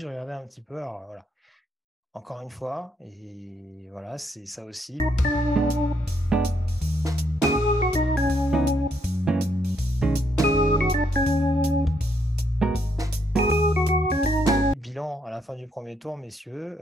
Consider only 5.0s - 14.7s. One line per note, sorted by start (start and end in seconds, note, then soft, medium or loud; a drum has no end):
5.00 5.29 B1 medium
5.18 kick medium
5.18 ride medium
5.25 5.92 D4 medium
5.34 6.04 A#1 medium
5.56 5.69 G#3 medium
5.56 5.69 B3 medium
5.56 5.69 D4 medium
5.70 closed hi-hat medium
6.07 6.78 F1 medium
6.07 kick soft
6.07 open hi-hat soft
6.32 6.44 G#3 medium
6.32 6.44 B3 medium
6.32 6.44 D4 medium
6.44 closed hi-hat medium
6.68 open hi-hat soft
6.81 7.38 D#2 medium
6.81 kick soft
6.81 open hi-hat soft
7.05 snare soft
7.18 closed hi-hat medium
7.42 7.50 D#2 soft
7.42 7.55 D#3 medium
7.42 7.55 A#3 medium
7.42 7.55 C#4 medium
7.42 7.55 F#4 medium
7.42 7.81 G#4 loud
7.42 snare medium
7.42 ride medium
7.55 7.90 A#1 medium
7.82 7.95 F#4 medium
7.93 8.28 B1 medium
7.93 8.16 D#4 medium
7.93 closed hi-hat medium
8.17 8.87 C#4 medium
8.17 open hi-hat soft
8.29 8.86 C#2 medium
8.29 kick soft
8.29 open hi-hat soft
8.53 8.66 E3 medium
8.53 8.66 B3 medium
8.53 8.66 D#4 medium
8.67 closed hi-hat soft
8.91 8.97 C#2 soft
8.91 open hi-hat soft
9.04 9.75 F#2 medium
9.04 kick soft
9.04 open hi-hat soft
9.27 9.40 E3 medium
9.27 9.40 A#3 medium
9.27 9.40 C#4 medium
9.41 closed hi-hat medium
9.64 open hi-hat soft
9.78 10.49 B1 medium
9.78 kick soft
9.78 open hi-hat soft
10.02 10.15 D#3 medium
10.02 10.15 G#3 medium
10.02 10.15 C#4 medium
10.02 kick soft
10.15 closed hi-hat medium
10.38 10.87 D#3 medium
10.38 10.88 G#3 medium
10.38 10.88 C#4 medium
10.38 snare medium
10.38 ride medium
10.44 10.76 G#4 loud
10.53 11.24 F#1 medium
10.81 10.93 F#4 medium
10.89 closed hi-hat soft
10.94 11.04 D4 medium
11.12 11.85 C#4 medium
11.12 open hi-hat soft
11.26 11.97 D#2 medium
11.26 kick soft
11.26 open hi-hat soft
11.64 closed hi-hat medium
11.87 kick medium
12.01 12.71 A#1 medium
12.01 kick soft
12.01 open hi-hat soft
12.38 closed hi-hat soft
12.61 12.74 G#3 medium
12.61 12.74 B3 medium
12.61 12.74 F#4 medium
12.61 12.74 A#4 medium
12.74 13.45 G#1 medium
12.74 kick soft
12.74 open hi-hat soft
12.98 snare soft
13.12 closed hi-hat medium
13.35 13.48 G#3 medium
13.35 13.48 B3 medium
13.35 13.48 F#4 medium
13.35 13.50 G#4 medium
13.35 13.49 A#4 medium
13.35 open hi-hat soft
13.49 14.06 D#2 medium
13.49 13.72 G#4 loud
13.49 kick soft
13.49 open hi-hat soft
13.76 13.87 F#4 medium
13.86 14.12 F#4 medium
13.86 closed hi-hat medium
14.10 14.17 D#2 soft
14.10 14.25 C#4 medium
14.10 open hi-hat soft
14.23 14.73 G#1 medium
14.23 14.47 D#4 medium
14.23 kick soft
14.23 open hi-hat soft
14.46 14.59 G#3 medium
14.46 14.59 B3 medium
14.46 14.73 C#4 medium
14.46 14.60 F#4 medium
14.46 14.60 A#4 medium
14.46 snare medium
14.46 ride medium